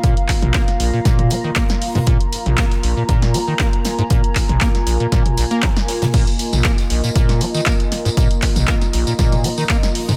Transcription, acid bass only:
0.04 0.15 A#2 loud
0.42 0.52 A#1 medium
0.54 0.62 A#3 loud
0.80 0.91 A#1 medium
0.93 1.00 A#2 medium
1.05 1.32 A#2 loud
1.31 1.35 G#3 loud
1.44 1.51 D#3 medium
1.56 1.64 A#3 loud
1.95 1.99 G#2 loud
2.07 2.18 A#2 loud
2.46 2.56 A#1 medium
2.58 2.65 A#3 loud
2.83 2.94 A#1 medium
2.97 3.03 A#2 medium
3.09 3.36 A#2 loud
3.34 3.39 G#3 loud
3.48 3.54 D#3 medium
3.60 3.67 A#3 loud
3.98 4.02 G#2 loud
4.10 4.22 A#2 loud
4.49 4.59 A#1 medium
4.61 4.69 A#3 loud
4.87 4.98 A#1 medium
5.00 5.07 A#2 medium
5.12 5.23 A#2 loud
5.38 5.45 A#1 medium
5.51 5.64 A#3 loud
5.63 5.70 F3 loud
6.02 6.06 A#2 loud
6.14 6.25 A#2 loud
6.53 6.63 A#1 medium
6.65 6.72 A#3 loud
6.90 7.01 A#1 medium
7.04 7.10 A#2 medium
7.16 7.42 A#2 loud
7.41 7.45 G#3 loud
7.54 7.61 D#3 medium
7.66 7.74 A#3 loud
8.05 8.09 G#2 loud
8.17 8.28 A#2 loud
8.56 8.66 A#1 medium
8.68 8.75 A#3 loud
8.93 9.05 A#1 medium
9.07 9.14 A#2 medium
9.19 9.46 A#2 loud
9.44 9.49 G#3 loud
9.58 9.64 D#3 medium
9.70 9.77 A#3 loud
10.09 10.13 G#2 loud

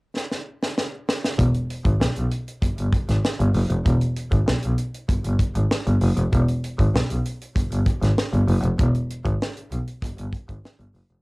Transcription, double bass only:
1.39 1.47 E1 medium
1.85 1.93 G#1 medium
2.01 2.06 B1 soft
2.17 2.25 B1 medium
2.62 2.67 G1 soft
2.79 2.87 G1 medium
3.09 3.17 G#1 medium
3.40 3.48 G1 medium
3.55 3.63 F#1 medium
3.71 3.79 F1 medium
3.86 3.94 E1 loud
4.32 4.40 G#1 medium
4.48 4.53 B1 medium
4.64 4.72 B1 medium
5.09 5.14 G1 soft
5.25 5.33 G1 medium
5.56 5.64 G#1 medium
5.87 5.95 G1 medium
6.02 6.10 F#1 medium
6.17 6.25 F1 medium
6.33 6.41 E1 loud
6.79 6.87 G#1 medium
6.95 7.00 B1 soft
7.10 7.18 B1 medium
7.56 7.61 G1 soft
7.71 7.79 G1 medium
8.02 8.10 G#1 medium
8.33 8.41 G1 medium
8.48 8.56 F#1 loud
8.64 8.72 F1 medium
8.79 8.87 E1 loud
9.25 9.33 G#1 medium
9.71 9.79 B1 medium
10.03 10.08 G1 soft
10.18 10.26 G1 medium
10.49 10.57 G#1 medium
10.80 10.88 G1 medium
10.95 11.03 F#1 medium
11.11 11.19 F1 medium

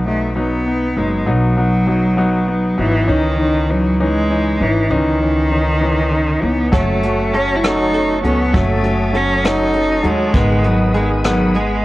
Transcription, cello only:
0.07 0.35 A3 medium
0.37 1.00 B3 medium
0.98 1.32 G#3 medium
1.31 2.81 F#3 medium
2.79 3.11 E3 medium
3.10 3.72 D#3 medium
3.71 4.02 F#3 medium
4.01 4.64 G#3 medium
4.62 4.93 E3 medium
4.92 6.45 D#3 medium
6.44 6.74 B3 medium
6.75 7.35 A3 medium
7.33 7.58 C#4 medium
7.56 7.65 E4 medium
7.63 8.23 D#4 medium
8.24 8.57 B3 medium
8.55 9.17 A3 medium
9.16 9.46 C#4 medium
9.45 10.06 D#4 medium
10.05 10.67 G#3 medium
10.65 10.95 F#3 medium
10.95 11.09 G#3 medium
11.25 11.56 F#3 medium
11.55 11.85 G#3 medium

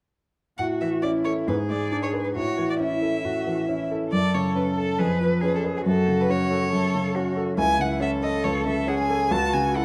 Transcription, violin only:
0.58 0.66 F#5 medium
0.81 0.89 E5 soft
1.02 1.10 D5 medium
1.25 1.33 C#5 medium
1.48 1.56 B4 medium
1.70 1.91 D5 soft
1.91 1.96 D5 medium
2.03 2.11 C#5 medium
2.24 2.29 B4 soft
2.35 2.68 C#5 medium
2.70 2.74 D5 medium
2.80 3.89 E5 medium
4.12 4.36 D5 medium
4.34 4.55 C#5 medium
4.56 4.64 B4 medium
4.77 5.01 A4 medium
5.00 5.20 G#4 medium
5.21 5.29 B4 medium
5.43 5.54 B4 medium
5.55 5.63 A4 medium
5.77 5.81 G#4 medium
5.87 6.22 A4 medium
6.21 6.32 B4 medium
6.31 7.38 C#5 medium
7.59 7.82 G#5 medium
7.81 8.01 F#5 medium
8.02 8.10 E5 medium
8.23 8.45 D#5 medium
8.44 8.66 C#5 medium
8.66 8.90 E5 medium
8.88 8.98 F#5 medium
8.98 9.33 G#5 medium
9.32 9.55 A5 medium
9.53 9.77 G#5 medium
9.76 9.85 F#5 medium

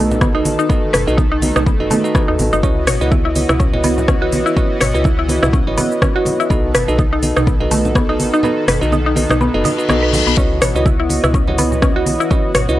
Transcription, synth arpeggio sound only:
0.21 0.29 B3 loud
0.35 0.40 D#4 loud
0.59 0.69 D#4 loud
0.69 0.77 B3 medium
0.93 1.07 B4 loud
1.18 1.30 D#4 medium
1.32 1.37 D#4 loud
1.56 1.66 D#4 loud
1.66 1.74 B3 medium
1.91 2.03 A3 loud
2.15 2.22 B3 loud
2.28 2.34 D#4 loud
2.53 2.63 D#4 loud
2.63 2.71 C#4 medium
2.87 3.01 C#5 loud
3.11 3.24 E4 medium
3.25 3.31 E4 loud
3.49 3.59 E4 loud
3.60 3.67 C#4 medium
3.84 3.96 B3 loud
4.08 4.16 C#4 loud
4.22 4.28 F#4 loud
4.46 4.56 E4 loud
4.57 4.64 C#4 medium
4.81 4.94 C#5 loud
5.05 5.17 E4 medium
5.19 5.24 E4 loud
5.43 5.53 E4 loud
5.53 5.61 C#4 medium
5.78 5.90 B3 loud
6.02 6.09 C#4 loud
6.16 6.21 F#4 loud
6.40 6.50 E4 loud
6.51 6.58 B3 medium
6.75 6.88 B4 loud
6.99 7.11 D#4 medium
7.13 7.18 D#4 loud
7.37 7.47 D#4 loud
7.47 7.55 B3 medium
7.71 7.84 A3 loud
7.96 8.03 B3 loud
8.09 8.15 D#4 loud
8.34 8.43 D#4 loud
8.44 8.51 B3 medium
8.68 8.81 B4 loud
8.93 9.05 D#4 medium
9.06 9.12 D#4 loud
9.30 9.40 D#4 loud
9.41 9.48 B3 medium
9.65 9.72 D#4 medium
9.89 10.02 B3 medium
10.03 10.08 B4 medium
10.27 10.36 B3 medium
10.38 10.45 C#4 medium
10.62 10.75 C#5 loud
10.86 10.98 E4 medium
11.00 11.05 E4 loud
11.24 11.34 E4 loud
11.34 11.42 C#4 medium
11.59 11.71 B3 loud
11.82 11.90 C#4 loud
11.96 12.02 F#4 loud
12.20 12.30 E4 loud
12.31 12.38 C#4 medium
12.55 12.68 C#5 loud

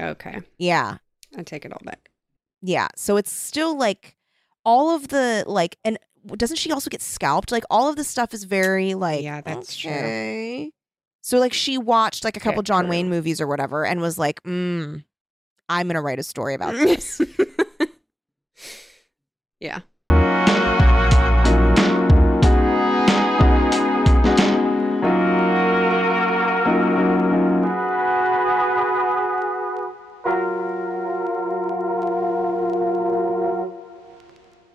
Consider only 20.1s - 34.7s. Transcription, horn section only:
20.10 22.06 A#3 medium
20.10 22.06 C#4 medium
20.10 22.06 F#4 medium
22.43 24.67 B3 medium
22.43 24.67 D#4 medium
22.43 24.67 G#4 medium
25.03 27.28 A#3 medium
25.03 27.28 F#4 medium
25.03 27.28 A#4 medium
27.64 29.88 F#4 medium
27.64 29.88 G#4 medium
27.64 29.88 B4 medium
30.25 33.62 F#3 medium
30.25 33.62 F4 medium
30.25 33.62 A#4 medium

